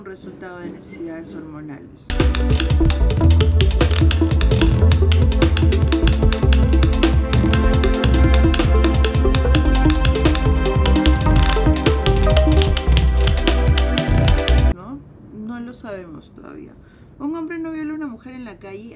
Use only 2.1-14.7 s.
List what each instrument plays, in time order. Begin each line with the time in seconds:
Already playing: fm bass E1, string machine B3 D4
2.20 fm bass B1, synth arpeggio sound G4, kick, snare
2.35 finger snap
2.40 synth arpeggio sound B4
2.50 synth arpeggio sound A4, kick, closed hi-hat
2.52 closed hi-hat
2.55 closed hi-hat
2.57 synth arpeggio sound E4, finger snap, closed hi-hat
2.70 kick, closed hi-hat
2.80 fm bass E1, synth arpeggio sound E4
2.85 kick
2.90 finger snap, closed hi-hat
3.00 fm bass A1
3.07 string machine A3, synth arpeggio sound A4, kick, closed hi-hat
3.17 fm bass E2, synth arpeggio sound E4, kick
3.24 kick
3.30 closed hi-hat
3.41 synth arpeggio sound A4, finger snap, kick
3.57 fm bass A1, string machine C4, finger snap, kick
3.61 synth arpeggio sound G4
3.71 closed hi-hat
3.81 fm bass E2, synth arpeggio sound B4, kick, snare
3.91 synth arpeggio sound A4, finger snap
3.93 finger snap
3.96 finger snap
3.98 synth arpeggio sound E4, finger snap, kick
4.11 finger snap, closed hi-hat
4.21 synth arpeggio sound E4
4.31 kick, closed hi-hat
4.41 fm bass A1, finger snap
4.51 synth arpeggio sound A4, kick, closed hi-hat
4.54 kick, closed hi-hat
4.56 kick, closed hi-hat
4.59 kick, closed hi-hat
4.61 fm bass A1, synth arpeggio sound E4, finger snap, kick, closed hi-hat
4.64 kick, closed hi-hat
4.66 kick, closed hi-hat
4.69 kick, closed hi-hat
4.71 kick
4.74 kick
4.76 kick
4.79 fm bass E2, synth arpeggio sound A4, kick
4.92 finger snap, kick, closed hi-hat
5.02 synth arpeggio sound G4
5.12 finger snap
5.22 fm bass A1, synth arpeggio sound B4, kick
5.32 synth arpeggio sound A4, closed hi-hat
5.42 fm bass E2, synth arpeggio sound E4, finger snap, kick, snare
5.57 finger snap
5.62 synth arpeggio sound E4, kick
5.72 synth arpeggio sound G4, closed hi-hat
5.82 kick
5.92 synth arpeggio sound E4, finger snap, closed hi-hat
6.02 fm bass A1, synth arpeggio sound E4
6.07 finger snap, kick
6.12 closed hi-hat
6.23 fm bass F1, synth texture C4 C5, synth arpeggio sound A4, kick
6.33 finger snap, closed hi-hat
6.43 fm bass C2, synth arpeggio sound G4, kick
6.53 finger snap, closed hi-hat
6.63 synth arpeggio sound B4, kick
6.73 synth arpeggio sound E4, closed hi-hat
6.83 fm bass F1, synth arpeggio sound E4, finger snap, kick
6.93 closed hi-hat
7.01 fm bass C2, synth arpeggio sound E4, string machine F4, finger snap, snare
7.13 kick
7.33 synth arpeggio sound A4, finger snap, kick, closed hi-hat
7.36 string machine C5, kick
7.38 kick
7.41 kick
7.43 synth arpeggio sound E4, kick
7.46 kick
7.48 kick
7.51 kick
7.53 finger snap, kick, closed hi-hat
7.63 fm bass F1, synth arpeggio sound A4
7.74 kick, closed hi-hat
7.84 fm bass F1, synth arpeggio sound G4, finger snap
7.94 closed hi-hat
8.04 fm bass C2, synth arpeggio sound B4, finger snap, kick
8.06 kick
8.09 kick
8.11 kick
8.14 synth arpeggio sound E4, kick, closed hi-hat
8.16 kick
8.19 kick
8.21 kick
8.24 synth arpeggio sound E4, kick
8.34 finger snap, closed hi-hat
8.44 fm bass F1, synth arpeggio sound E4, kick
8.54 finger snap, closed hi-hat
8.59 snare
8.64 fm bass C2, kick
8.74 synth arpeggio sound A4
8.84 synth arpeggio sound E4, finger snap
8.94 kick, closed hi-hat
9.04 synth arpeggio sound A4, finger snap
9.14 kick, closed hi-hat
9.24 fm bass F1, synth arpeggio sound G4
9.35 finger snap, kick, closed hi-hat
9.45 fm bass C2, string machine D#3, synth arpeggio sound B4
9.55 synth arpeggio sound D#4, finger snap, kick, closed hi-hat
9.65 fm bass G1, synth arpeggio sound D#4, string machine G4
9.75 string machine G3, closed hi-hat
9.85 synth arpeggio sound D#4, kick
9.90 finger snap
9.95 closed hi-hat
10.05 fm bass C2, finger snap, kick
10.15 synth arpeggio sound A4, closed hi-hat
10.25 fm bass G1, synth arpeggio sound D#4, kick, snare
10.35 finger snap
10.45 synth arpeggio sound A4, kick
10.65 synth arpeggio sound G4, closed hi-hat
10.76 kick
10.86 fm bass C2, synth arpeggio sound B4, finger snap
10.96 synth arpeggio sound D#4, closed hi-hat
11.06 fm bass C2, synth arpeggio sound D#4, finger snap
11.16 kick
11.21 kick, closed hi-hat
11.26 fm bass G1, synth arpeggio sound D#4, kick
11.31 kick
11.36 finger snap, kick, closed hi-hat
11.39 finger snap
11.43 finger snap
11.46 finger snap
11.49 finger snap
11.53 synth arpeggio sound A4, finger snap, closed hi-hat
11.66 fm bass C2, synth arpeggio sound D#4, kick
11.76 closed hi-hat
11.86 synth arpeggio sound A4, finger snap, kick, snare
12.06 fm bass G1, synth arpeggio sound G4, finger snap, kick
12.09 kick
12.11 kick
12.14 kick
12.16 kick, closed hi-hat
12.19 kick
12.21 kick, closed hi-hat
12.24 synth arpeggio sound D#5, kick
12.30 kick, closed hi-hat
12.37 fm bass C2, synth arpeggio sound D#5, finger snap, closed hi-hat
12.47 synth arpeggio sound D#4
12.52 kick, closed hi-hat
12.57 fm bass D#2, synth arpeggio sound G4, closed hi-hat
12.58 finger snap, closed hi-hat
12.62 closed hi-hat
12.64 fm bass E1, string machine E4, kick, closed hi-hat
12.73 string machine B3, finger snap, closed hi-hat
12.87 fm bass B1, mid tom
12.92 mid tom
12.97 finger snap, kick, closed hi-hat, mid tom
13.02 string machine D4, mid tom
13.17 closed hi-hat
13.21 closed hi-hat
13.24 fm bass E1, finger snap, kick, closed hi-hat
13.37 closed hi-hat
13.47 fm bass B1, finger snap, snare
13.68 kick
13.78 finger snap, closed hi-hat
13.86 string machine B4
13.98 finger snap, closed hi-hat, mid tom
14.08 fm bass E1, kick
14.11 kick
14.14 kick
14.18 kick, mid tom
14.21 kick
14.25 fm bass E1, kick
14.28 finger snap, kick, closed hi-hat
14.38 closed hi-hat
14.48 fm bass B1, finger snap
14.58 kick, closed hi-hat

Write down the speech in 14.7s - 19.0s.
¿no? No lo sabemos todavía. Un hombre no viola a una mujer en la calle